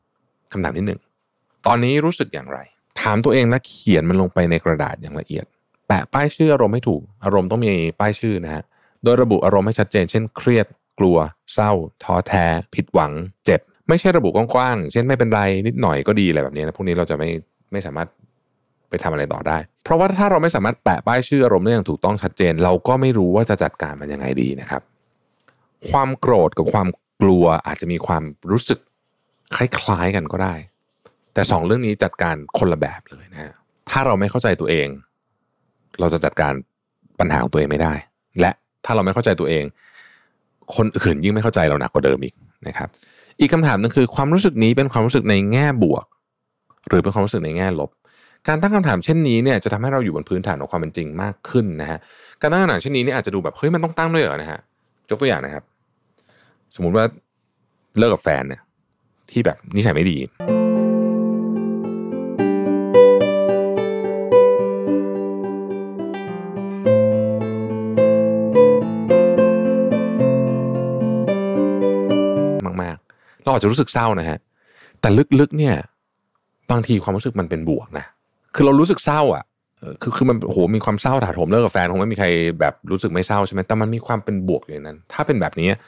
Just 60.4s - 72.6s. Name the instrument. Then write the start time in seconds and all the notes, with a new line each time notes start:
nylon-string guitar
Already playing: F3
60.48 A3 C5
60.75 G4
61.56 G4
61.84 A4
62.12 C4
62.38 G3 D4 G4
62.66 D4
62.94 B4
63.21 D5
63.49 G4
63.77 A4
64.04 G4
64.32 B4
64.59 G3
64.87 D4
65.15 G4
65.44 G4
65.70 G4
65.99 E4
66.14 G4
66.27 F3
66.56 G3
66.84 A2 C5
67.11 A3
67.41 A4
67.69 A3
67.97 E3 C5
68.52 D3 B4
68.81 E3 A4
69.08 F3 A3 C4 F4 C5
69.37 A3 C5
69.65 C4
69.91 A3 D5
70.19 C3 C5
70.47 F4
70.75 F4
71.00 A3
71.27 G3 D5
71.55 D4 C5
71.81 B4
72.09 D4 D5
72.36 D3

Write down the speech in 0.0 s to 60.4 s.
คำถามที่หนึ่งตอนนี้รู้สึกอย่างไรถามตัวเองและเขียนมันลงไปในกระดาษอย่างละเอียดแปะป้ายชื่ออารมณ์ให้ถูก อารมณ์ต้องมีป้ายชื่อนะฮะโดยระบุอารมณ์ให้ชัดเจน เช่น เครียดกลัวเศร้าท้อแท้ ผิดหวังเจ็บ ไม่ใช่ระบุกว้างๆ เช่นไม่เป็นไรนิดหน่อยก็ดีอะไรแบบนี้นะ พวกนี้เราจะไม่ไม่สามารถไปทำอะไรต่อได้ เพราะว่าถ้าเราไม่สามารถแปะป้ายชื่ออารมณ์ได้อย่างถูกต้องชัดเจน เราก็ไม่รู้ว่าจะจัดการมันยังไงดีนะครับความโกรธกับความกลัวอาจจะมีความรู้สึกคล้ายๆกันก็ได้แต่สองเรื่องนี้จัดการคนละแบบเลยนะฮะถ้าเราไม่เข้าใจตัวเองเราจะจัดการปัญหาของตัวเองไม่ได้และถ้าเราไม่เข้าใจตัวเองคนอื่นยิ่งไม่เข้าใจเราหนักกว่าเดิมอีกนะครับอีกคำถามนึงคือความรู้สึกนี้เป็นความรู้สึกในแง่บวกหรือเป็นความรู้สึกในแง่ลบการตั้งคำถามเช่นนี้เนี่ยจะทำให้เราอยู่บนพื้นฐานของความเป็นจริงมากขึ้นนะฮะการตั้งคำถามเช่นนี้เนี่ยอาจจะดูแบบเฮ้ยมันต้องตั้งด้วยเหรอนะฮะยกตัวอย่างนะครับสมมุติว่าเลิกกับแฟนเนี่ยที่แบบนิสัยไม่ดี